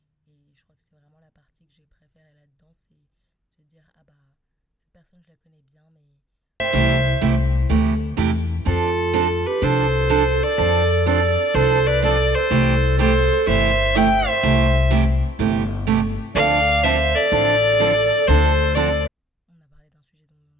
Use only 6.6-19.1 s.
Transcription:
6.60 7.22 C5 medium
6.60 7.22 E5 loud
6.73 7.12 C2 medium
6.73 6.96 C3 medium
6.73 6.96 E3 medium
6.73 6.96 A3 medium
6.73 6.96 E4 medium
6.73 6.96 G4 medium
7.21 7.63 C2 medium
7.21 7.33 C3 medium
7.21 7.34 E3 medium
7.21 7.34 A3 medium
7.21 7.34 E4 medium
7.21 7.34 G4 medium
7.69 8.11 D2 medium
7.69 7.92 C3 medium
7.69 7.92 E3 medium
7.69 7.92 A3 medium
7.69 7.93 E4 medium
7.69 7.93 G4 medium
8.17 8.59 E2 medium
8.17 8.29 C3 medium
8.17 8.29 E3 medium
8.17 8.30 A3 medium
8.17 8.30 E4 medium
8.17 8.30 G4 medium
8.65 9.43 F2 medium
8.65 8.88 F3 medium
8.65 8.88 C4 medium
8.65 8.88 D4 medium
8.65 9.48 F4 medium
8.65 8.89 A4 medium
8.65 9.48 A4 medium
9.13 9.26 F3 medium
9.13 9.26 C4 medium
9.13 9.26 D4 medium
9.13 9.26 A4 medium
9.46 9.65 G4 medium
9.46 9.65 B4 medium
9.62 10.39 C2 medium
9.62 9.84 F3 medium
9.62 9.85 C4 medium
9.62 9.85 D4 medium
9.62 9.85 A4 medium
9.62 10.44 A4 medium
9.62 10.45 C5 medium
10.10 10.22 F3 medium
10.10 10.22 C4 medium
10.10 10.22 D4 medium
10.10 10.22 A4 medium
10.43 11.07 A4 medium
10.43 11.07 D5 loud
10.58 11.35 F2 medium
10.58 10.81 F3 medium
10.58 10.81 C4 medium
10.58 10.81 D4 medium
10.58 10.81 A4 medium
11.06 11.18 F3 medium
11.06 11.18 C4 medium
11.06 11.19 D4 medium
11.06 11.19 A4 medium
11.06 11.56 A4 medium
11.06 11.56 D5 medium
11.54 12.31 C2 medium
11.54 11.77 F3 medium
11.54 11.77 C4 medium
11.54 11.77 D4 medium
11.54 11.77 A4 medium
11.54 11.89 A4 medium
11.54 11.88 C5 medium
11.86 12.03 B4 medium
11.86 12.03 D5 medium
12.02 12.15 F3 medium
12.02 12.15 C4 medium
12.02 12.15 D4 medium
12.02 12.15 A4 medium
12.02 12.36 A4 medium
12.02 12.36 D5 medium
12.35 13.00 A4 medium
12.35 12.99 C5 loud
12.50 13.28 C2 medium
12.50 12.73 C3 medium
12.50 12.73 E3 medium
12.50 12.74 A3 medium
12.50 12.74 E4 medium
12.50 12.74 G4 medium
12.98 13.11 C3 medium
12.98 13.11 E3 medium
12.98 13.11 A3 medium
12.98 13.11 E4 medium
12.98 13.11 G4 medium
12.98 13.45 A4 medium
12.98 13.44 C5 medium
13.47 14.24 G1 medium
13.47 13.69 C3 medium
13.47 13.70 E3 medium
13.47 13.70 A3 medium
13.47 13.70 E4 medium
13.47 13.70 G4 medium
13.47 13.97 C5 medium
13.47 13.99 E5 loud
13.95 14.07 C3 medium
13.95 14.07 E3 medium
13.95 14.07 A3 medium
13.95 14.07 E4 medium
13.95 14.07 G4 medium
13.95 14.29 E5 medium
13.95 14.30 G5 loud
14.28 14.92 C5 medium
14.28 14.92 E5 loud
14.43 15.20 C2 medium
14.43 14.66 C3 medium
14.43 14.66 E3 medium
14.43 14.66 A3 medium
14.43 14.66 E4 medium
14.43 14.66 G4 medium
14.90 15.03 C3 medium
14.90 15.03 E3 medium
14.90 15.03 A3 medium
14.90 15.03 E4 medium
14.90 15.03 G4 medium
15.39 16.16 G1 medium
15.39 15.62 C3 medium
15.39 15.62 E3 medium
15.39 15.62 A3 medium
15.39 15.62 E4 medium
15.39 15.62 G4 medium
15.87 15.99 C3 medium
15.87 15.99 E3 medium
15.87 15.99 A3 medium
15.87 15.99 E4 medium
15.87 16.00 G4 medium
16.35 17.12 D2 medium
16.35 16.58 D3 medium
16.35 16.58 F3 medium
16.35 16.58 C4 medium
16.35 16.58 D4 medium
16.35 16.58 A4 medium
16.35 16.85 D5 medium
16.35 16.86 F5 loud
16.83 16.96 D3 medium
16.83 16.96 F3 medium
16.83 16.96 C4 medium
16.83 16.96 D4 medium
16.83 16.96 A4 medium
16.83 17.17 C5 medium
16.83 17.17 E5 loud
17.15 18.27 A4 medium
17.15 18.29 D5 loud
17.31 18.09 A1 medium
17.31 17.54 D3 medium
17.31 17.54 F3 medium
17.31 17.54 C4 medium
17.31 17.55 D4 medium
17.31 17.55 A4 medium
17.80 17.92 D3 medium
17.80 17.92 F3 medium
17.80 17.92 C4 medium
17.80 17.92 D4 medium
17.80 17.92 A4 medium
18.27 19.05 D2 medium
18.27 18.50 D3 medium
18.27 18.51 F3 medium
18.27 18.51 C4 medium
18.27 18.51 D4 medium
18.27 18.75 A4 medium
18.27 18.51 A4 medium
18.27 18.77 C5 loud
18.75 18.88 D3 medium
18.75 18.88 F3 medium
18.75 18.88 C4 medium
18.75 18.88 D4 medium
18.75 19.06 A4 medium
18.75 18.88 A4 medium
18.75 19.06 D5 medium

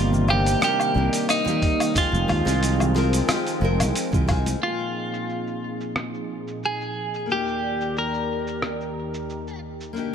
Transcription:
0.00 0.54 G1 medium
0.00 1.93 C3 medium
0.00 4.59 D#3 medium
0.00 1.93 G3 medium
0.00 0.25 A#3 medium
0.00 1.92 A#3 medium
0.00 0.25 C4 medium
0.00 0.25 D4 medium
0.00 0.26 D#4 medium
0.00 0.30 F4 loud
0.00 0.26 G4 medium
0.13 low conga medium
0.13 cabasa soft
0.28 0.58 A#3 medium
0.28 0.58 C4 medium
0.28 0.59 D4 medium
0.28 0.59 D#4 medium
0.28 0.61 G4 medium
0.28 0.59 C5 loud
0.28 high conga medium
0.28 low woodblock medium
0.46 open hi-hat soft
0.46 cabasa medium
0.61 0.91 A#3 medium
0.61 0.92 C4 medium
0.61 0.92 D4 medium
0.61 0.92 D#4 medium
0.61 0.93 F4 medium
0.61 1.26 G4 medium
0.61 cross-stick medium
0.61 open hi-hat medium
0.61 cabasa medium
0.80 cabasa soft
0.80 low woodblock medium
0.94 1.08 C2 medium
0.94 1.42 A#3 medium
0.94 1.42 C4 medium
0.94 1.43 D4 medium
0.94 1.43 D#4 medium
0.94 1.43 A#4 medium
1.13 open hi-hat medium
1.13 cabasa medium
1.29 1.98 D#4 medium
1.29 open hi-hat medium
1.29 cabasa medium
1.29 low woodblock medium
1.45 1.91 A#3 medium
1.45 1.91 C4 medium
1.45 1.92 D#4 medium
1.45 1.93 G4 loud
1.45 1.92 D5 medium
1.45 low conga medium
1.45 cabasa soft
1.62 kick loud
1.62 open hi-hat soft
1.80 open hi-hat soft
1.80 cabasa medium
1.80 low woodblock medium
1.94 4.60 F3 medium
1.94 2.42 G#3 medium
1.94 4.60 G#3 medium
1.94 2.42 C4 medium
1.94 4.60 C4 medium
1.94 2.42 D#4 medium
1.94 2.43 F4 medium
1.94 3.93 F4 medium
1.94 2.43 G4 medium
1.94 kick loud
1.94 open hi-hat medium
1.94 cabasa medium
2.12 2.24 F1 loud
2.12 high conga medium
2.12 cabasa soft
2.28 2.41 D#2 loud
2.28 kick medium
2.28 open hi-hat soft
2.28 high conga medium
2.28 low woodblock medium
2.45 3.21 C2 medium
2.45 2.91 G#3 medium
2.45 2.92 C4 medium
2.45 2.92 D#4 medium
2.45 2.92 F4 medium
2.45 2.93 G4 medium
2.45 open hi-hat soft
2.45 cabasa medium
2.63 open hi-hat medium
2.63 cabasa soft
2.80 low conga medium
2.80 cabasa soft
2.80 low woodblock medium
2.95 3.25 G#3 medium
2.95 3.25 C4 medium
2.95 3.26 D#4 medium
2.95 3.26 F4 medium
2.95 3.26 A#4 loud
2.95 open hi-hat soft
3.13 open hi-hat soft
3.13 cabasa medium
3.28 3.58 G#3 medium
3.28 3.59 C4 medium
3.28 3.59 D#4 medium
3.28 3.60 F4 medium
3.28 3.60 G4 medium
3.28 cross-stick medium
3.28 open hi-hat medium
3.28 cabasa medium
3.28 low woodblock medium
3.47 open hi-hat soft
3.47 cabasa soft
3.61 3.81 F1 loud
3.61 4.09 G#3 medium
3.61 4.09 C4 medium
3.61 4.09 D#4 medium
3.61 4.10 F4 medium
3.61 4.10 A#4 loud
3.80 3.91 C2 medium
3.80 open hi-hat medium
3.80 cabasa medium
3.80 low woodblock medium
3.95 open hi-hat medium
3.95 cabasa medium
4.12 4.54 C2 medium
4.12 4.25 G#3 medium
4.12 4.25 C4 medium
4.12 4.25 D#4 medium
4.12 4.26 F4 medium
4.12 4.26 G4 medium
4.12 kick medium
4.12 low conga medium
4.12 cabasa soft
4.28 4.58 G#3 medium
4.28 4.58 C4 medium
4.28 4.59 D#4 medium
4.28 4.59 F4 medium
4.28 4.60 G#4 loud
4.28 kick loud
4.28 open hi-hat soft
4.28 low woodblock medium
4.46 open hi-hat soft
4.46 high conga medium
4.46 cabasa medium
4.59 7.26 A#2 medium
4.59 7.26 F3 medium
4.59 7.24 A#3 medium
4.59 7.25 C4 medium
4.59 7.27 D#4 medium
4.59 7.26 D#4 medium
4.59 6.65 F4 medium
4.59 7.26 G#4 medium
4.59 cabasa soft
4.64 7.26 F4 medium
4.64 7.27 G#4 medium
4.80 cabasa soft
5.14 cabasa medium
5.29 cabasa soft
5.47 cabasa soft
5.81 cabasa medium
5.96 cross-stick medium
5.96 cabasa soft
6.14 cabasa soft
6.48 cabasa medium
6.63 7.31 G#4 medium
6.63 cabasa soft
6.81 cabasa soft
7.14 cabasa medium
7.26 9.93 D#2 medium
7.26 9.93 D#3 medium
7.26 9.90 A#3 medium
7.26 9.92 D#4 medium
7.26 9.93 G4 medium
7.26 9.93 D5 medium
7.26 cabasa soft
7.31 9.93 F4 medium
7.31 7.98 G4 medium
7.31 9.94 G4 medium
7.48 cabasa soft
7.81 cabasa medium
7.97 9.60 A#4 medium
7.97 cabasa soft
8.14 cabasa soft
8.47 cabasa medium
8.62 cross-stick medium
8.62 cabasa soft
8.81 cabasa soft
9.14 cabasa medium
9.30 cabasa medium
9.47 cabasa soft
9.81 cabasa medium
9.93 10.14 C2 medium
9.93 10.14 C3 medium
9.93 10.14 D#3 medium
9.93 10.14 A#3 medium
9.93 10.14 D4 medium
9.93 cabasa medium
9.98 10.14 D#4 medium
9.98 10.14 G4 medium

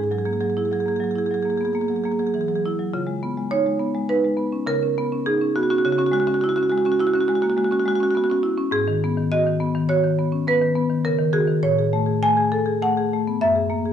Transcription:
0.00 2.88 G#2 soft
0.00 0.12 G#4 soft
0.11 0.36 F#3 soft
0.11 0.18 G#4 soft
0.18 0.26 G#4 soft
0.26 0.51 A#3 soft
0.26 0.33 G#4 soft
0.33 0.41 G#4 soft
0.41 0.66 F#3 soft
0.41 0.50 G#4 soft
0.50 0.58 G#4 soft
0.57 0.81 E4 soft
0.57 0.65 G#4 soft
0.65 0.73 G#4 soft
0.71 0.96 F#3 soft
0.71 0.80 G#4 soft
0.80 0.88 G#4 soft
0.86 1.11 A#3 soft
0.86 0.96 G#4 soft
0.96 1.04 G#4 soft
1.00 1.25 F#3 soft
1.00 1.11 G#4 soft
1.11 1.18 G#4 soft
1.15 1.40 E4 soft
1.15 1.26 G#4 soft
1.26 1.34 G#4 soft
1.31 1.55 F#3 soft
1.31 1.43 G#4 soft
1.43 1.70 A#3 soft
1.43 1.50 G#4 soft
1.50 1.58 G#4 soft
1.58 1.76 B3 soft
1.58 1.65 G#4 soft
1.65 1.73 G#4 soft
1.73 1.99 A#3 soft
1.73 1.81 G#4 soft
1.81 1.88 G#4 soft
1.88 2.14 F#3 soft
1.88 1.96 G#4 soft
1.96 2.04 G#4 soft
2.04 2.29 A#3 soft
2.04 2.12 G#4 soft
2.12 2.19 G#4 soft
2.19 2.43 F#3 soft
2.19 2.27 G#4 soft
2.27 2.34 G#4 soft
2.34 2.49 E3 soft
2.34 2.41 G#4 soft
2.41 2.48 G#4 soft
2.48 2.72 F#3 soft
2.48 2.55 G#4 soft
2.55 2.59 G#4 soft
2.66 2.88 E4 soft
2.79 2.94 F#3 soft
2.94 4.63 C#3 soft
2.94 3.49 F4 medium
3.07 3.31 G#3 soft
3.23 3.46 B3 soft
3.38 3.60 G#3 soft
3.51 3.74 D#4 soft
3.51 4.07 C#5 medium
3.66 3.89 G#3 soft
3.80 4.03 B3 soft
3.95 4.18 G#3 soft
4.09 4.32 D#4 soft
4.09 4.65 B4 medium
4.24 4.47 G#3 soft
4.37 4.61 B3 soft
4.52 4.67 C#4 soft
4.67 5.79 C#3 medium
4.67 5.23 A#4 medium
4.83 5.05 C#4 soft
4.98 5.20 B3 soft
5.12 5.34 C#4 soft
5.26 5.49 D#4 soft
5.26 5.53 G#4 medium
5.41 5.64 C#4 soft
5.56 5.78 B3 soft
5.56 5.63 F#4 medium
5.63 5.70 F#4 medium
5.70 5.84 C#4 soft
5.70 5.78 F#4 medium
5.78 5.85 F#4 medium
5.85 8.70 C#3 medium
5.85 5.92 F#4 medium
5.92 5.99 F#4 medium
5.98 6.21 C#4 soft
5.98 6.07 F#4 medium
6.07 6.13 F#4 medium
6.12 6.35 G#3 soft
6.12 6.20 F#4 medium
6.20 6.27 F#4 medium
6.27 6.50 C#4 soft
6.27 6.34 F#4 medium
6.34 6.41 F#4 medium
6.41 6.66 E4 soft
6.41 6.49 F#4 medium
6.49 6.56 F#4 medium
6.56 6.80 C#4 soft
6.56 6.63 F#4 medium
6.63 6.70 F#4 medium
6.70 6.94 G#3 soft
6.70 6.78 F#4 medium
6.78 6.85 F#4 medium
6.85 7.09 C#4 soft
6.85 6.92 F#4 medium
6.92 6.99 F#4 medium
6.99 7.23 E4 medium
6.99 7.07 F#4 medium
7.07 7.14 F#4 medium
7.14 7.38 C#4 soft
7.14 7.20 F#4 medium
7.20 7.28 F#4 medium
7.28 7.52 G#3 soft
7.28 7.35 F#4 medium
7.35 7.42 F#4 medium
7.42 7.57 A#3 soft
7.42 7.50 F#4 medium
7.50 7.58 F#4 medium
7.57 7.80 G#3 soft
7.57 7.65 F#4 medium
7.65 7.72 F#4 medium
7.71 7.94 C#4 soft
7.71 7.80 F#4 medium
7.80 7.88 F#4 medium
7.85 8.09 G#3 medium
7.85 7.96 F#4 medium
7.96 8.03 F#4 medium
8.00 8.23 C#4 soft
8.00 8.11 F#4 medium
8.11 8.17 F#4 medium
8.15 8.29 B3 soft
8.15 8.24 F#4 medium
8.24 8.31 F#4 medium
8.30 8.53 C#4 soft
8.30 8.40 F#4 medium
8.43 8.67 E4 medium
8.58 8.73 C#4 soft
8.71 11.59 G#2 medium
8.71 9.29 G#4 medium
8.88 9.11 D#3 soft
9.04 9.27 B3 medium
9.17 9.41 D#3 soft
9.32 9.55 F#4 medium
9.32 9.88 D#5 medium
9.47 9.70 D#3 soft
9.60 9.84 B3 medium
9.75 9.98 D#3 medium
9.89 10.13 F#4 medium
9.89 10.45 C#5 medium
10.04 10.27 D#3 soft
10.19 10.42 B3 soft
10.32 10.47 C#4 soft
10.47 10.71 B3 medium
10.47 11.04 B4 medium
10.61 10.85 D#3 soft
10.75 10.99 B3 medium
10.90 11.14 D#3 soft
11.05 11.20 C#3 soft
11.05 11.33 A#4 medium
11.18 11.42 D#3 soft
11.33 11.57 F#4 soft
11.33 11.62 G#4 medium
11.48 11.63 D#3 soft
11.63 13.35 A2 medium
11.63 12.20 C#5 medium
11.78 12.02 G#4 soft
11.93 12.17 A3 soft
12.06 12.30 G#4 soft
12.23 12.46 A3 medium
12.23 12.78 G#5 medium
12.37 12.60 G#4 soft
12.52 12.75 A4 medium
12.66 12.89 G#4 soft
12.82 13.05 A3 soft
12.82 13.38 F#5 medium
12.97 13.20 G#4 soft
13.13 13.35 A3 soft
13.27 13.41 B3 soft
13.41 13.92 F#2 medium
13.41 13.92 E5 medium
13.56 13.79 G#4 soft
13.70 13.92 A#3 soft
13.86 13.92 G#4 soft

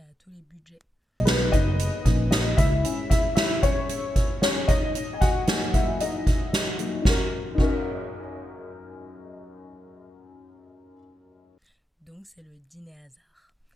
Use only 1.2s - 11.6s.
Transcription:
1.20 1.50 B1 medium
1.20 2.03 A#3 soft
1.20 2.04 C#4 soft
1.20 1.54 D#4 medium
1.20 1.52 D#5 medium
1.25 1.52 B3 medium
1.25 1.53 B4 medium
1.25 snare loud
1.25 closed hi-hat medium
1.52 1.90 F#1 medium
1.52 2.04 D#4 medium
1.52 2.29 D#5 medium
1.52 kick medium
1.52 closed hi-hat medium
1.79 closed hi-hat medium
2.05 2.54 A#1 medium
2.05 2.29 A#3 soft
2.05 2.29 C#4 soft
2.05 2.29 D#4 soft
2.05 kick medium
2.05 closed hi-hat medium
2.31 2.57 D#4 medium
2.31 2.58 D#5 medium
2.31 snare medium
2.31 closed hi-hat medium
2.57 2.83 C#2 medium
2.57 2.83 E4 medium
2.57 3.08 E5 medium
2.57 kick medium
2.57 closed hi-hat medium
2.83 3.19 G#3 soft
2.83 3.19 C#4 soft
2.83 3.10 E4 medium
2.83 closed hi-hat medium
3.10 3.36 E4 medium
3.10 3.34 E5 medium
3.10 kick medium
3.10 closed hi-hat medium
3.35 3.43 E4 medium
3.35 3.42 E5 medium
3.35 snare loud
3.35 closed hi-hat medium
3.63 4.39 C#4 medium
3.63 4.38 C#5 medium
3.63 kick medium
3.63 closed hi-hat medium
3.89 closed hi-hat medium
4.16 kick medium
4.16 closed hi-hat medium
4.42 4.67 C#4 medium
4.42 4.69 C#5 medium
4.42 snare medium
4.42 closed hi-hat medium
4.68 5.11 D#4 medium
4.68 5.15 D#5 medium
4.68 kick medium
4.68 closed hi-hat medium
4.95 closed hi-hat medium
5.13 5.21 G#5 medium
5.21 5.71 F#4 medium
5.21 5.75 F#5 medium
5.21 kick medium
5.21 closed hi-hat medium
5.47 6.77 F#3 soft
5.47 6.78 A#3 soft
5.47 6.01 D#4 soft
5.47 snare medium
5.47 closed hi-hat medium
5.74 5.99 E4 medium
5.74 6.01 E5 medium
5.74 kick medium
5.74 closed hi-hat soft
6.00 6.76 D#4 medium
6.00 6.76 D#5 medium
6.00 closed hi-hat medium
6.27 kick medium
6.27 closed hi-hat soft
6.53 snare medium
6.53 closed hi-hat medium
6.78 7.02 F#3 soft
6.78 7.03 A#3 soft
6.78 7.00 D#4 soft
6.78 closed hi-hat medium
7.02 7.20 F#2 medium
7.02 7.18 D#4 medium
7.02 7.20 F#4 medium
7.02 kick medium
7.02 snare medium
7.09 7.22 A#4 medium
7.55 10.95 F#2 medium
7.55 10.92 D#4 medium
7.55 10.95 F#4 medium
7.55 kick medium
7.55 crash medium
7.62 10.99 A#4 medium

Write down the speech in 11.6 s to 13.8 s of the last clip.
Donc c'est le dîner hasard.